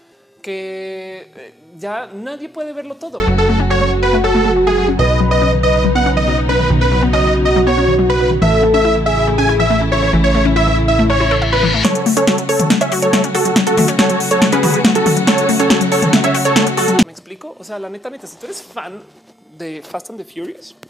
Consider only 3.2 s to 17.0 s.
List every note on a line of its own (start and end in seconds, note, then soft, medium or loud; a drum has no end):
3.20 4.95 C#3 medium
3.20 8.38 F#3 medium
3.20 4.95 A3 medium
3.20 4.95 F#4 medium
3.27 4.97 F#1 medium
3.27 3.31 F#3 loud
3.38 3.59 A4 medium
3.49 3.55 A3 medium
3.49 4.90 F#4 loud
3.60 3.62 C#4 medium
3.70 3.76 F#4 loud
3.70 3.91 C#5 loud
3.81 3.85 F#3 medium
4.02 4.16 B4 medium
4.13 4.17 A3 loud
4.24 4.30 C#4 loud
4.24 4.51 A4 loud
4.35 4.40 A3 loud
4.45 4.49 A3 medium
4.56 4.62 F#4 medium
4.67 4.69 A3 loud
4.67 4.87 G#4 medium
4.77 4.83 F#4 medium
4.88 4.90 C#4 medium
4.99 6.68 B1 medium
4.99 8.38 C#3 medium
4.99 5.03 D#3 loud
4.99 8.38 B3 medium
4.99 8.38 D#4 medium
4.99 5.55 B4 loud
4.99 5.19 D#5 loud
5.20 5.26 F#3 loud
5.31 5.33 B3 loud
5.31 5.51 D#5 loud
5.42 5.48 C#4 loud
5.52 5.56 D#3 medium
5.63 6.19 B4 loud
5.63 5.84 D#5 loud
5.85 5.88 F#3 loud
5.95 6.01 B3 loud
5.95 6.09 F#5 medium
6.06 6.12 C#4 loud
6.17 6.21 D#3 medium
6.17 6.37 D#5 medium
6.27 6.33 F#3 loud
6.38 6.42 B3 medium
6.49 6.51 C#4 medium
6.49 6.69 B4 medium
6.60 6.65 D#3 medium
6.70 8.40 B1 medium
6.70 6.74 D#3 loud
6.81 7.01 B4 medium
6.92 6.97 F#3 loud
6.92 8.33 F#4 loud
7.02 7.05 B3 loud
7.13 7.19 C#4 loud
7.13 7.34 D#5 medium
7.24 7.28 D#3 medium
7.45 7.59 D#5 medium
7.56 7.60 F#3 loud
7.67 7.72 B3 loud
7.67 7.94 C#5 loud
7.77 7.83 C#4 loud
7.88 7.92 D#3 medium
7.99 8.05 F#3 loud
8.10 8.13 B3 medium
8.10 8.30 B4 medium
8.20 8.23 C#4 medium
8.31 8.37 D#3 medium
8.42 10.11 A1 medium
8.42 11.81 C#3 medium
8.42 8.46 E3 loud
8.42 11.81 E3 medium
8.42 11.81 A3 medium
8.42 11.81 E4 medium
8.42 8.97 A4 loud
8.42 8.62 E5 loud
8.63 8.69 A3 loud
8.74 8.76 C#4 loud
8.74 8.94 E5 loud
8.85 8.90 E4 loud
8.95 8.99 E3 medium
9.06 9.62 G#4 loud
9.06 9.26 E5 loud
9.27 9.31 A3 loud
9.38 9.44 C#4 loud
9.38 9.52 G#5 medium
9.49 9.55 E4 loud
9.60 9.63 E3 medium
9.60 9.80 E5 medium
9.70 9.76 A3 loud
9.81 9.85 C#4 medium
9.92 9.94 E4 medium
9.92 10.12 C#5 medium
10.02 10.08 E3 medium
10.13 11.82 A1 medium
10.13 10.17 E3 loud
10.24 10.44 C#5 medium
10.35 10.40 A3 loud
10.35 11.76 E4 loud
10.45 10.48 C#4 loud
10.56 10.62 E4 loud
10.56 10.76 E5 loud
10.67 10.71 E3 medium
10.88 11.02 E5 medium
10.99 11.03 A3 loud
10.99 reverse cymbal medium
11.10 11.15 C#4 loud
11.10 11.37 C#5 loud
11.20 11.24 E4 loud
11.31 11.33 A4 loud
11.42 11.44 E5 loud
11.52 11.58 E4 medium
11.52 11.73 B4 medium
11.63 11.67 E3 loud
11.74 11.78 A3 medium
11.85 17.03 C#3 medium
11.85 11.88 F#3 loud
11.85 17.03 F#3 medium
11.85 17.03 A3 medium
11.85 17.03 F#4 medium
11.85 12.05 A4 medium
11.85 12.05 C#5 loud
11.85 snare soft
11.85 closed hi-hat medium
11.95 closed hi-hat medium
12.06 12.12 A3 loud
12.06 open hi-hat loud
12.17 12.19 C#4 loud
12.17 12.37 A4 medium
12.17 12.37 C#5 medium
12.17 closed hi-hat medium
12.27 12.33 F#4 loud
12.27 snare soft
12.27 closed hi-hat medium
12.38 12.42 F#3 medium
12.38 closed hi-hat medium
12.49 12.69 A4 medium
12.49 12.69 C#5 loud
12.49 12.69 C#5 medium
12.49 open hi-hat loud
12.60 closed hi-hat medium
12.60 mid tom medium
12.70 12.74 A3 loud
12.70 snare medium
12.70 closed hi-hat medium
12.81 12.87 C#4 loud
12.81 12.95 C#5 medium
12.81 12.95 E5 medium
12.81 closed hi-hat medium
12.92 12.98 F#4 loud
12.92 open hi-hat loud
13.02 13.06 F#3 medium
13.02 13.23 A4 medium
13.02 13.23 C#5 medium
13.02 13.23 C#5 loud
13.02 closed hi-hat medium
13.13 13.19 A3 loud
13.13 snare soft
13.13 closed hi-hat medium
13.24 13.28 C#4 medium
13.24 closed hi-hat medium
13.35 13.55 F#4 medium
13.35 13.37 F#4 medium
13.35 13.55 A4 loud
13.35 open hi-hat loud
13.45 13.51 F#3 medium
13.45 closed hi-hat medium
13.56 13.60 F#3 loud
13.56 snare medium
13.56 closed hi-hat medium
13.67 13.87 F#4 medium
13.67 13.87 A4 medium
13.67 closed hi-hat medium
13.77 13.83 A3 loud
13.77 open hi-hat loud
13.77 mid tom medium
13.88 13.91 C#4 loud
13.88 closed hi-hat medium
13.99 14.05 F#4 loud
13.99 14.19 A4 medium
13.99 14.19 C#5 medium
13.99 snare medium
13.99 closed hi-hat medium
14.10 14.13 F#3 medium
14.10 closed hi-hat medium
14.20 open hi-hat loud
14.31 14.45 A4 medium
14.31 14.45 C#5 medium
14.31 closed hi-hat medium
14.42 14.46 A3 loud
14.42 snare medium
14.42 closed hi-hat medium
14.52 14.58 C#4 loud
14.52 14.80 G#4 medium
14.52 14.80 B4 medium
14.52 14.80 B4 loud
14.52 closed hi-hat medium
14.63 14.69 F#4 loud
14.63 open hi-hat loud
14.63 mid tom medium
14.74 14.78 F#3 medium
14.74 closed hi-hat medium
14.85 14.90 A3 loud
14.85 snare medium
14.85 closed hi-hat medium
14.95 14.99 C#4 medium
14.95 15.16 F#4 medium
14.95 15.16 A4 loud
14.95 15.16 A4 medium
14.95 closed hi-hat medium
15.06 15.08 F#4 medium
15.06 open hi-hat loud
15.06 mid tom medium
15.17 15.23 F#3 medium
15.17 closed hi-hat medium
15.27 15.31 F#3 loud
15.27 15.48 A4 medium
15.27 15.48 C#5 loud
15.27 snare medium
15.27 closed hi-hat medium
15.38 closed hi-hat medium
15.49 15.55 A3 loud
15.49 open hi-hat loud
15.60 15.62 C#4 loud
15.60 15.80 A4 medium
15.60 15.80 C#5 medium
15.60 closed hi-hat medium
15.70 15.76 F#4 loud
15.70 snare medium
15.70 closed hi-hat medium
15.81 15.85 F#3 medium
15.81 closed hi-hat medium
15.92 16.12 A4 medium
15.92 16.12 C#5 medium
15.92 16.12 C#5 loud
15.92 open hi-hat loud
16.02 closed hi-hat medium
16.02 mid tom medium
16.13 16.17 A3 loud
16.13 snare medium
16.13 closed hi-hat medium
16.24 16.30 C#4 loud
16.24 16.38 C#5 medium
16.24 16.37 E5 medium
16.24 16.38 E5 medium
16.24 closed hi-hat medium
16.35 16.40 F#4 loud
16.35 open hi-hat loud
16.45 16.49 F#3 medium
16.45 16.66 A4 medium
16.45 16.66 C#5 medium
16.45 16.66 C#5 loud
16.45 closed hi-hat medium
16.56 16.62 A3 loud
16.56 snare medium
16.56 closed hi-hat medium
16.67 16.71 C#4 medium
16.67 closed hi-hat medium
16.77 16.80 F#4 medium
16.77 16.98 F#4 medium
16.77 16.98 A4 medium
16.77 16.98 A4 loud
16.77 open hi-hat loud
16.88 16.94 F#3 medium
16.88 closed hi-hat medium
16.99 17.03 F#3 loud
16.99 snare medium
16.99 closed hi-hat medium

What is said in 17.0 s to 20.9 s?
Me explico. O sea, la neta, neta, si tú eres fan de Fast and the Furious,